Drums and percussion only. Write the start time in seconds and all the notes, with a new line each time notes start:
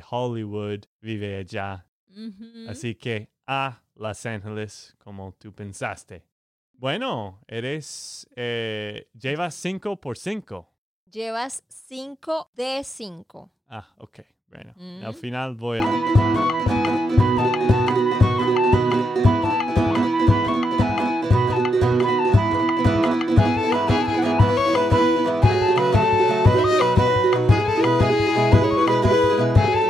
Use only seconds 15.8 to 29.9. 15.82 bodhran
16.15 bodhran
16.33 bodhran
16.50 bodhran
16.66 bodhran
16.76 bodhran
16.85 bodhran
17.18 bodhran
17.37 bodhran
17.54 bodhran
17.69 bodhran
17.79 bodhran
17.88 bodhran
18.21 bodhran
18.57 bodhran
18.73 bodhran
18.92 bodhran
19.25 bodhran
19.43 bodhran
19.60 bodhran
19.77 bodhran
19.86 bodhran
19.95 bodhran
20.28 bodhran
20.46 bodhran
20.63 bodhran
20.79 bodhran
20.89 bodhran
20.98 bodhran
21.31 bodhran
21.49 bodhran
21.65 bodhran
21.82 bodhran
21.91 bodhran
22.00 bodhran
22.34 bodhran
22.52 bodhran
22.69 bodhran
22.85 bodhran
22.95 bodhran
23.04 bodhran
23.21 bodhran
23.37 bodhran
23.56 bodhran
23.72 bodhran
23.90 bodhran
24.08 bodhran
24.40 bodhran
24.59 bodhran
24.75 bodhran
24.92 bodhran
25.43 bodhran
25.61 bodhran
25.78 bodhran
25.94 bodhran
26.12 bodhran
26.46 bodhran
26.64 bodhran
26.81 bodhran
26.97 bodhran
27.16 bodhran
27.33 bodhran
27.49 bodhran
27.68 bodhran
27.84 bodhran
28.00 bodhran
28.19 bodhran
28.53 bodhran
28.72 bodhran
28.88 bodhran
29.05 bodhran
29.23 bodhran
29.56 bodhran
29.74 bodhran